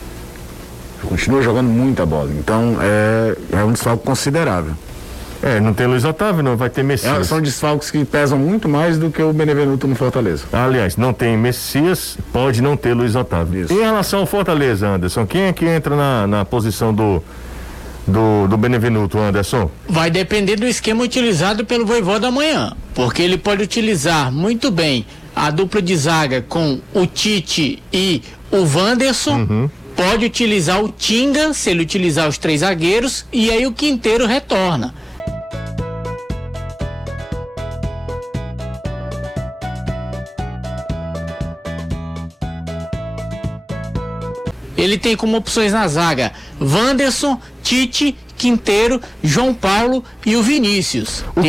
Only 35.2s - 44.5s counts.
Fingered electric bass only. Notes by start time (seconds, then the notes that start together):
35.27 A1
35.53 A1
36.30 F1
36.81 E1
37.32 E1
37.57 E1
38.35 B1
38.85 B1
39.37 B1
39.62 B1
40.39 B1
40.90 E2
41.41 E2
41.66 E2
42.42 E2
42.93 A1
43.44 A1
43.71 A1
44.47 C#2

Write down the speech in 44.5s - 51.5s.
Ele tem como opções na zaga Wanderson, Tite Quinteiro, João Paulo e o Vinícius. O Tem que...